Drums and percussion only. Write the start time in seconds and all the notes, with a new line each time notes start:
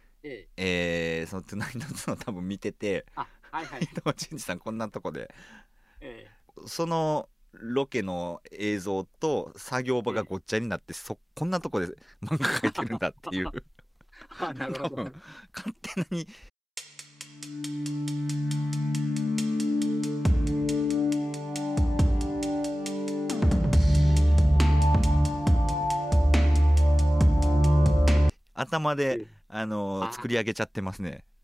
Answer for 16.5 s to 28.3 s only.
16.77 closed hi-hat
16.99 closed hi-hat
17.21 closed hi-hat
17.43 closed hi-hat
17.64 closed hi-hat
17.86 closed hi-hat
18.08 closed hi-hat
18.29 closed hi-hat
18.51 closed hi-hat
18.73 closed hi-hat
18.95 closed hi-hat
19.16 closed hi-hat
19.38 closed hi-hat
19.60 closed hi-hat
19.82 closed hi-hat
20.04 closed hi-hat
20.25 kick, closed hi-hat
20.47 closed hi-hat
20.69 closed hi-hat
20.90 closed hi-hat
21.12 closed hi-hat
21.34 closed hi-hat
21.56 closed hi-hat
21.77 kick, closed hi-hat
21.99 kick, closed hi-hat
22.21 closed hi-hat
22.43 closed hi-hat
22.64 closed hi-hat
22.86 closed hi-hat
23.08 closed hi-hat
23.30 closed hi-hat, high tom
23.42 kick, high tom
23.51 kick, closed hi-hat, mid tom
23.64 mid tom
23.73 kick, closed hi-hat, crash
23.95 closed hi-hat
24.17 closed hi-hat
24.38 kick, closed hi-hat
24.60 snare, closed hi-hat
24.82 closed hi-hat
24.95 kick
25.03 closed hi-hat
25.25 closed hi-hat
25.47 kick, closed hi-hat
25.69 closed hi-hat
25.90 closed hi-hat
26.12 kick, closed hi-hat
26.34 snare, closed hi-hat
26.56 closed hi-hat
26.77 closed hi-hat
26.99 closed hi-hat
27.21 kick, closed hi-hat
27.42 closed hi-hat
27.64 closed hi-hat
27.86 kick, closed hi-hat
28.08 snare, closed hi-hat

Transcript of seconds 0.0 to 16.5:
ええ、えー、その、トゥナイトツの多分見てて、あ、はいはい伊。藤淳二さんこんなとこで、えそのロケの映像と作業場がごっちゃになって、そ、こんなとこで漫画描いてるんだっていう、 え、あなるほど。勝手に